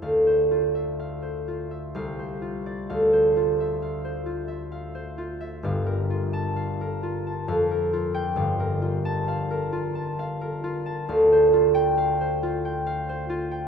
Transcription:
<<
  \new Staff \with { instrumentName = "Harp" } { \time 3/4 \key d \minor \tempo 4 = 66 << { f''2 f''4 | f''2.~ | f''8. a''4~ a''16 r8. g''16~ | g''8. a''2~ a''16~ |
a''8. g''2~ g''16 | } \\ { <e' c'' e'' a''>16 c''16 f'16 e''16 f''16 c''16 f'16 e''16 r16 c''16 f'16 d''16~ | d''16 c''16 f'16 e''16 f''16 c''16 f'16 e''16 f''16 c''16 f'16 e''16 | f''16 bes'16 f'8 f''16 bes'16 f'16 a''16 f''16 bes'16 f'8 | f''16 bes'16 f'8 f''16 bes'16 f'16 a''16 f''16 bes'16 f'16 a''16 |
f''16 c''16 f'8 f''16 c''16 f'16 g''16 f''16 c''16 f'16 g''16 | } >> }
  \new Staff \with { instrumentName = "Harp" } { \clef bass \time 3/4 \key d \minor d,2 c,4 | d,2. | <g,, g,>2 f,4 | <g,, g,>2. |
d,2. | }
>>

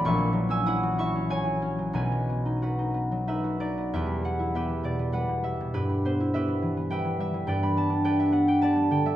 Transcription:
<<
  \new Staff \with { instrumentName = "Harp" } { \time 3/4 \key e \minor \tempo 4 = 100 << { <b'' cis''' e'''>8. e'''16 dis'''8 cis'''8 gis''4 | gis''4 fis''4 e''8 d''8 | e''8 fis''8 e''8 d''8 fis''8 e''8 | b'8 c''8 e''4 g''8 e''8 |
g''16 b''16 a''8 g''16 e''16 fis''16 g''16 a''8 g''16 e''16 | } \\ { <e'' fis''>8. gis''16 fis''8 e''8 cis''4 | b'4 b'4 b'4 | <g' b'>4 <g' b'>4 b'4 | <e' g'>4 <g' b'>4 <b' e''>4 |
<b' d''>4 <b' d''>4 d''4 | } >> }
  \new Staff \with { instrumentName = "Harp" } { \time 3/4 \key e \minor <ais,, ais, fis e' fis'>16 e16 fis16 cis'16 e'16 fis'16 e'16 cis'16 fis'16 e'16 cis'16 fis16 | <b,, b,>16 fis16 b16 dis'16 fis'16 dis'16 b16 fis16 dis'16 fis'16 dis'16 b16 | e,16 g16 b16 e'16 b16 g16 b,16 b16 g16 b,16 g16 b,16 | g,16 g16 b16 e'16 b16 g16 e16 b16 g16 e16 g16 e16 |
g,16 g16 b16 d'16 g'16 d'16 b16 g'16 b16 g16 d16 g16 | }
>>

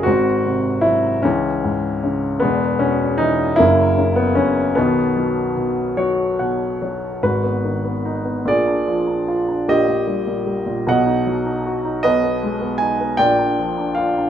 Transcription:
<<
  \new Staff \with { instrumentName = "Grand piano" } { \time 6/8 \key b \major \tempo 4. = 51 << { fis'4 e'8 cis'4 r8 | b8 cis'8 dis'8 e'8. b16 cis'8 | b4. cis''4. | \key gis \minor b'4. d''4. |
dis''4 r8 fis''4 r8 | dis''4 gis''8 g''4 eis''8 | } \\ { bis4. e4. | gis4. ais4. | dis4. fis'4. | fis'4. gis'4. |
g'4. dis''4. | b'4. d''4. | } >> }
  \new Staff \with { instrumentName = "Grand piano" } { \clef bass \time 6/8 \key b \major <gis,, gis,>8 bis,8 fis8 cis,8 gis,8 cis8 | <e,, e,>8 b,8 e8 <fis,, fis,>8 cis8 fis,8 | <b,, b,>8 fis8 b,8 fis8 <b, fis''>8 <fis cis''>8 | \key gis \minor <gis,, gis,>16 b16 dis16 b16 dis'16 b16 <ais,, ais,>16 d'16 eis16 d'16 eis'16 d'16 |
<ais,, ais,>16 ais,16 g16 ais,16 g16 ais,16 <b,, b,>16 dis'16 fis16 dis'16 fis'16 dis'16 | <b,, b,>16 b16 gis16 b16 dis'16 b16 <ais,, ais,>16 d'16 eis16 d'16 eis'16 d'16 | }
>>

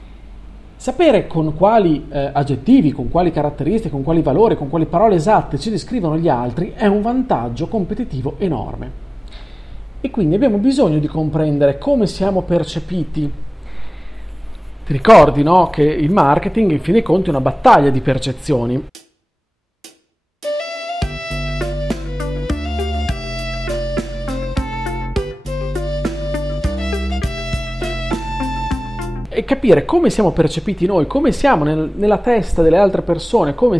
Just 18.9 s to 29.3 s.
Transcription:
<<
  \new Staff \with { instrumentName = "Violin" } { \time 7/8 \key g \mixolydian \tempo 4 = 102 r2 r8 d''16 e''8 f''16 | e''4 d''8 c''16 b'8. e''16 f''8. | e''4 d''4 c''8 a'8. r16 | b'8 c''8 d''8 d''4 d''16 e''8 f''16 |
e''4 e''8 a''4. r8 | }
  \new Staff \with { instrumentName = "Synth arpeggio sound" } { \time 7/8 \key g \mixolydian r2. r8 | g'4 f'8 e'8 d'8 d'8 g'8 | g'4 f'8 e'8 c'8 c'8 f'8 | g'4 f'8 e'8 d'8 d'8 g'8 |
g'4 f'8 e'8 c'8 c'8 f'8 | }
  \new Staff \with { instrumentName = "Analog synth bass" } { \clef bass \time 7/8 \key g \mixolydian r2. r8 | g,,16 r16 g,,2 d,4 | f,,2~ f,,8 f,,4 | g,,16 r16 g,,2 c,4 |
f,,2~ f,,8 e,,4 | }
  \new DrumStaff \with { instrumentName = "Drums" } \drummode { \time 7/8 hh4. hh4 hh4 | <hh bd>8 hh8 <hh sn>8 <hh sn>8 hh8 <hh bd>8 hh8 | <hh bd>8 hh8 <hh sn>8 <hh sn>8 <hh sn>8 <hh bd>8 hh8 | <hh bd>8 hh8 hh8 <hh sn>8 hh8 <hh bd>8 hh8 |
<hh bd>8 <hh bd>8 <hh sn>8 <hh sn>8 hh8 <hh bd>8 hh8 | }
>>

